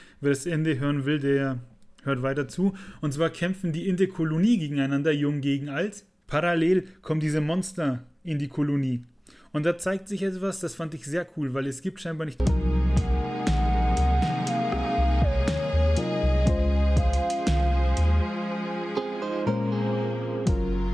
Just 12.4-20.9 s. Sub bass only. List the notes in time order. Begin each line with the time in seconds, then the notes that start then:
12.47 C2
13.47 A#1
13.97 C#2
14.72 C2
14.97 C2
15.47 D#2
15.72 D#2
16.22 C2
16.47 C#2
17.47 C2
17.97 D#2
20.47 F#1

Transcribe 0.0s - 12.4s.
Wer das Ende hören will, der hört weiter zu. Und zwar kämpfen die in der Kolonie gegeneinander, jung gegen alt. Parallel kommen diese Monster in die Kolonie. Und da zeigt sich etwas, das fand ich sehr cool, weil es gibt scheinbar nicht